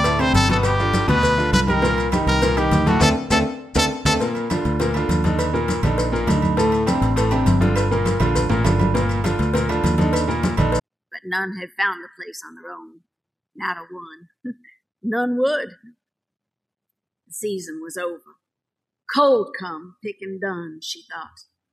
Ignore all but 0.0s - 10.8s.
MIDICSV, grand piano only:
0, 0, Header, 1, 2, 480
1, 0, Start_track
1, 0, Key_signature, -2, "minor"
1, 0, Tempo, 296589
1, 1041, Time_signature, 4, 2, 24, 8
1, 17479, End_track
2, 0, Start_track
2, 0, Title_t, "Grand piano"
2, 0, Program_c, 0, 0
2, 69, Note_on_c, 0, 45, 78
2, 74, Note_on_c, 0, 57, 78
2, 78, Note_on_c, 0, 69, 79
2, 270, Note_off_c, 0, 45, 0
2, 274, Note_off_c, 0, 57, 0
2, 276, Note_off_c, 0, 69, 0
2, 309, Note_on_c, 0, 48, 81
2, 313, Note_on_c, 0, 60, 80
2, 321, Note_on_c, 0, 62, 77
2, 707, Note_off_c, 0, 48, 0
2, 710, Note_off_c, 0, 60, 0
2, 714, Note_off_c, 0, 62, 0
2, 788, Note_on_c, 0, 47, 93
2, 795, Note_on_c, 0, 59, 91
2, 802, Note_on_c, 0, 71, 89
2, 1187, Note_off_c, 0, 47, 0
2, 1191, Note_off_c, 0, 59, 0
2, 1195, Note_off_c, 0, 71, 0
2, 1286, Note_on_c, 0, 62, 77
2, 1288, Note_on_c, 0, 50, 71
2, 1291, Note_on_c, 0, 65, 76
2, 1678, Note_off_c, 0, 62, 0
2, 1679, Note_off_c, 0, 50, 0
2, 1680, Note_off_c, 0, 65, 0
2, 1742, Note_on_c, 0, 47, 98
2, 1746, Note_on_c, 0, 71, 96
2, 1749, Note_on_c, 0, 59, 99
2, 2144, Note_off_c, 0, 47, 0
2, 2146, Note_off_c, 0, 71, 0
2, 2148, Note_off_c, 0, 59, 0
2, 2227, Note_on_c, 0, 50, 76
2, 2227, Note_on_c, 0, 62, 74
2, 2233, Note_on_c, 0, 65, 82
2, 2627, Note_off_c, 0, 50, 0
2, 2627, Note_off_c, 0, 62, 0
2, 2630, Note_off_c, 0, 65, 0
2, 2704, Note_on_c, 0, 51, 79
2, 2710, Note_on_c, 0, 63, 80
2, 2713, Note_on_c, 0, 67, 81
2, 2908, Note_off_c, 0, 51, 0
2, 2912, Note_off_c, 0, 63, 0
2, 2914, Note_off_c, 0, 67, 0
2, 2954, Note_on_c, 0, 46, 91
2, 2956, Note_on_c, 0, 58, 79
2, 2959, Note_on_c, 0, 70, 83
2, 3351, Note_off_c, 0, 46, 0
2, 3352, Note_off_c, 0, 58, 0
2, 3354, Note_off_c, 0, 70, 0
2, 3445, Note_on_c, 0, 51, 78
2, 3447, Note_on_c, 0, 63, 76
2, 3450, Note_on_c, 0, 67, 75
2, 3837, Note_off_c, 0, 51, 0
2, 3839, Note_off_c, 0, 63, 0
2, 3840, Note_off_c, 0, 67, 0
2, 3922, Note_on_c, 0, 46, 87
2, 3924, Note_on_c, 0, 58, 88
2, 3930, Note_on_c, 0, 70, 78
2, 4119, Note_off_c, 0, 46, 0
2, 4120, Note_off_c, 0, 58, 0
2, 4124, Note_off_c, 0, 70, 0
2, 4151, Note_on_c, 0, 51, 81
2, 4160, Note_on_c, 0, 63, 80
2, 4167, Note_on_c, 0, 67, 81
2, 4549, Note_off_c, 0, 51, 0
2, 4555, Note_off_c, 0, 63, 0
2, 4559, Note_off_c, 0, 67, 0
2, 4634, Note_on_c, 0, 45, 94
2, 4638, Note_on_c, 0, 57, 95
2, 4638, Note_on_c, 0, 69, 94
2, 4835, Note_off_c, 0, 45, 0
2, 4837, Note_off_c, 0, 57, 0
2, 4837, Note_off_c, 0, 69, 0
2, 4863, Note_on_c, 0, 57, 102
2, 4866, Note_on_c, 0, 62, 106
2, 4869, Note_on_c, 0, 60, 98
2, 5025, Note_off_c, 0, 57, 0
2, 5027, Note_off_c, 0, 62, 0
2, 5028, Note_off_c, 0, 60, 0
2, 5347, Note_on_c, 0, 60, 101
2, 5352, Note_on_c, 0, 62, 98
2, 5353, Note_on_c, 0, 57, 108
2, 5507, Note_off_c, 0, 60, 0
2, 5510, Note_off_c, 0, 57, 0
2, 5510, Note_off_c, 0, 62, 0
2, 6077, Note_on_c, 0, 57, 100
2, 6079, Note_on_c, 0, 60, 96
2, 6079, Note_on_c, 0, 62, 104
2, 6233, Note_off_c, 0, 57, 0
2, 6235, Note_off_c, 0, 60, 0
2, 6235, Note_off_c, 0, 62, 0
2, 6566, Note_on_c, 0, 60, 97
2, 6567, Note_on_c, 0, 62, 110
2, 6570, Note_on_c, 0, 57, 103
2, 6719, Note_off_c, 0, 60, 0
2, 6719, Note_off_c, 0, 62, 0
2, 6721, Note_off_c, 0, 57, 0
2, 6809, Note_on_c, 0, 46, 80
2, 6815, Note_on_c, 0, 58, 89
2, 6820, Note_on_c, 0, 70, 79
2, 7201, Note_off_c, 0, 46, 0
2, 7204, Note_off_c, 0, 58, 0
2, 7207, Note_off_c, 0, 70, 0
2, 7296, Note_on_c, 0, 50, 76
2, 7300, Note_on_c, 0, 62, 71
2, 7301, Note_on_c, 0, 65, 78
2, 7685, Note_off_c, 0, 50, 0
2, 7687, Note_off_c, 0, 62, 0
2, 7688, Note_off_c, 0, 65, 0
2, 7769, Note_on_c, 0, 46, 85
2, 7777, Note_on_c, 0, 58, 84
2, 7780, Note_on_c, 0, 70, 85
2, 7964, Note_off_c, 0, 46, 0
2, 7969, Note_off_c, 0, 58, 0
2, 7970, Note_off_c, 0, 70, 0
2, 8018, Note_on_c, 0, 50, 79
2, 8026, Note_on_c, 0, 62, 81
2, 8030, Note_on_c, 0, 65, 83
2, 8406, Note_off_c, 0, 50, 0
2, 8411, Note_off_c, 0, 62, 0
2, 8413, Note_off_c, 0, 65, 0
2, 8490, Note_on_c, 0, 50, 83
2, 8491, Note_on_c, 0, 62, 86
2, 8499, Note_on_c, 0, 63, 79
2, 8881, Note_off_c, 0, 50, 0
2, 8882, Note_off_c, 0, 62, 0
2, 8886, Note_off_c, 0, 63, 0
2, 8957, Note_on_c, 0, 46, 86
2, 8965, Note_on_c, 0, 58, 82
2, 8968, Note_on_c, 0, 70, 87
2, 9353, Note_off_c, 0, 46, 0
2, 9358, Note_off_c, 0, 58, 0
2, 9360, Note_off_c, 0, 70, 0
2, 9444, Note_on_c, 0, 50, 79
2, 9452, Note_on_c, 0, 62, 83
2, 9462, Note_on_c, 0, 63, 78
2, 9838, Note_off_c, 0, 50, 0
2, 9842, Note_off_c, 0, 62, 0
2, 9848, Note_off_c, 0, 63, 0
2, 9908, Note_on_c, 0, 46, 91
2, 9917, Note_on_c, 0, 58, 87
2, 9921, Note_on_c, 0, 70, 88
2, 10111, Note_off_c, 0, 46, 0
2, 10117, Note_off_c, 0, 58, 0
2, 10119, Note_off_c, 0, 70, 0
2, 10148, Note_on_c, 0, 62, 82
2, 10150, Note_on_c, 0, 50, 70
2, 10153, Note_on_c, 0, 63, 75
2, 10548, Note_off_c, 0, 62, 0
2, 10550, Note_off_c, 0, 50, 0
2, 10551, Note_off_c, 0, 63, 0
2, 10632, Note_on_c, 0, 45, 90
2, 10636, Note_on_c, 0, 57, 89
2, 10646, Note_on_c, 0, 69, 87
2, 11031, Note_off_c, 0, 45, 0
2, 11033, Note_off_c, 0, 57, 0
2, 11038, Note_off_c, 0, 69, 0
2, 11110, Note_on_c, 0, 48, 77
2, 11111, Note_on_c, 0, 62, 83
2, 11112, Note_on_c, 0, 60, 82
2, 11509, Note_off_c, 0, 48, 0
2, 11510, Note_off_c, 0, 60, 0
2, 11510, Note_off_c, 0, 62, 0
2, 11589, Note_on_c, 0, 45, 88
2, 11591, Note_on_c, 0, 57, 83
2, 11603, Note_on_c, 0, 69, 85
2, 11792, Note_off_c, 0, 45, 0
2, 11793, Note_off_c, 0, 57, 0
2, 11800, Note_off_c, 0, 69, 0
2, 11833, Note_on_c, 0, 48, 81
2, 11837, Note_on_c, 0, 60, 82
2, 11839, Note_on_c, 0, 62, 78
2, 12231, Note_off_c, 0, 48, 0
2, 12233, Note_off_c, 0, 60, 0
2, 12234, Note_off_c, 0, 62, 0
2, 12310, Note_on_c, 0, 62, 84
2, 12315, Note_on_c, 0, 65, 82
2, 12316, Note_on_c, 0, 50, 85
2, 12709, Note_off_c, 0, 62, 0
2, 12712, Note_off_c, 0, 50, 0
2, 12712, Note_off_c, 0, 65, 0
2, 12804, Note_on_c, 0, 46, 86
2, 12806, Note_on_c, 0, 58, 88
2, 12812, Note_on_c, 0, 70, 85
2, 13197, Note_off_c, 0, 46, 0
2, 13199, Note_off_c, 0, 58, 0
2, 13202, Note_off_c, 0, 70, 0
2, 13271, Note_on_c, 0, 50, 87
2, 13274, Note_on_c, 0, 62, 77
2, 13276, Note_on_c, 0, 65, 83
2, 13669, Note_off_c, 0, 50, 0
2, 13671, Note_off_c, 0, 62, 0
2, 13673, Note_off_c, 0, 65, 0
2, 13751, Note_on_c, 0, 46, 91
2, 13753, Note_on_c, 0, 58, 93
2, 13753, Note_on_c, 0, 70, 88
2, 13953, Note_off_c, 0, 46, 0
2, 13954, Note_off_c, 0, 58, 0
2, 13954, Note_off_c, 0, 70, 0
2, 13989, Note_on_c, 0, 50, 73
2, 13999, Note_on_c, 0, 62, 76
2, 13999, Note_on_c, 0, 65, 73
2, 14389, Note_off_c, 0, 50, 0
2, 14395, Note_off_c, 0, 62, 0
2, 14395, Note_off_c, 0, 65, 0
2, 14471, Note_on_c, 0, 58, 90
2, 14475, Note_on_c, 0, 46, 83
2, 14479, Note_on_c, 0, 70, 83
2, 14869, Note_off_c, 0, 58, 0
2, 14872, Note_off_c, 0, 46, 0
2, 14874, Note_off_c, 0, 70, 0
2, 14949, Note_on_c, 0, 50, 77
2, 14955, Note_on_c, 0, 62, 75
2, 14955, Note_on_c, 0, 65, 82
2, 15349, Note_off_c, 0, 50, 0
2, 15352, Note_off_c, 0, 62, 0
2, 15352, Note_off_c, 0, 65, 0
2, 15439, Note_on_c, 0, 46, 83
2, 15441, Note_on_c, 0, 58, 82
2, 15448, Note_on_c, 0, 70, 81
2, 15638, Note_off_c, 0, 46, 0
2, 15639, Note_off_c, 0, 58, 0
2, 15643, Note_off_c, 0, 70, 0
2, 15677, Note_on_c, 0, 50, 75
2, 15690, Note_on_c, 0, 62, 80
2, 15690, Note_on_c, 0, 65, 83
2, 16073, Note_off_c, 0, 50, 0
2, 16081, Note_off_c, 0, 62, 0
2, 16081, Note_off_c, 0, 65, 0
2, 16156, Note_on_c, 0, 62, 82
2, 16158, Note_on_c, 0, 50, 81
2, 16162, Note_on_c, 0, 63, 84
2, 16553, Note_off_c, 0, 50, 0
2, 16553, Note_off_c, 0, 62, 0
2, 16556, Note_off_c, 0, 63, 0
2, 16631, Note_on_c, 0, 46, 88
2, 16637, Note_on_c, 0, 58, 81
2, 16644, Note_on_c, 0, 70, 86
2, 17029, Note_off_c, 0, 46, 0
2, 17033, Note_off_c, 0, 58, 0
2, 17037, Note_off_c, 0, 70, 0
2, 17116, Note_on_c, 0, 50, 86
2, 17118, Note_on_c, 0, 62, 85
2, 17129, Note_on_c, 0, 63, 84
2, 17479, Note_off_c, 0, 50, 0
2, 17479, Note_off_c, 0, 62, 0
2, 17479, Note_off_c, 0, 63, 0
2, 17479, End_track
0, 0, End_of_file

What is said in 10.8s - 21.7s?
but none had found the place on their own. Not a one. none would. The season was over. Cold come, pick and done, she thought.